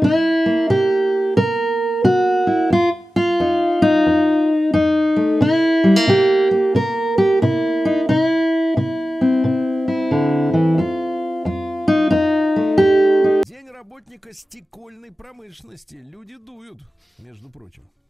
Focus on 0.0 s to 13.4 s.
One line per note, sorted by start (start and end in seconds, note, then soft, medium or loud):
0.02 0.65 C3 medium
0.02 0.70 E4 medium
0.46 2.69 A#3 soft
0.70 1.32 C3 medium
0.70 1.37 G4 medium
1.37 2.00 C3 medium
1.37 2.04 A#4 medium
2.04 2.67 C3 medium
2.04 2.72 F#4 medium
2.47 2.69 E4 soft
2.70 3.33 F2 medium
2.70 2.89 F4 medium
3.16 4.50 F4 medium
3.40 4.02 F2 medium
3.40 3.81 D#4 soft
3.82 4.72 D#4 medium
4.07 4.69 F2 medium
4.74 5.36 F2 medium
4.74 5.41 D#4 medium
5.16 5.38 A3 soft
5.41 6.03 C3 medium
5.41 6.09 E4 medium
5.84 5.96 G3 medium
5.96 6.50 A#3 soft
6.07 6.70 C3 medium
6.07 6.75 G4 medium
6.51 8.07 A#3 soft
6.75 7.37 C3 medium
6.75 7.18 A#4 medium
7.18 7.42 G4 medium
7.42 8.05 C3 medium
7.42 8.08 E4 medium
7.85 8.00 D#4 medium
8.09 8.72 C3 medium
8.09 8.20 D#4 medium
8.20 8.76 E4 medium
8.77 9.39 C3 medium
8.77 9.87 E4 soft
9.21 11.87 C4 soft
9.44 10.06 C3 medium
9.88 10.79 E4 soft
10.11 10.53 D3 medium
10.53 10.78 E3 medium
10.78 11.41 F2 medium
10.78 11.46 F4 soft
11.45 12.08 F2 medium
11.45 12.77 F4 soft
11.88 12.09 D#4 medium
12.11 12.75 F2 medium
12.11 13.22 D#4 medium
12.56 13.43 A3 soft
12.78 13.43 F2 medium
12.78 13.43 G4 medium
13.24 13.43 D#4 soft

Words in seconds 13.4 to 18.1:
День работника стекольной промышленности. Люди дуют, между прочим.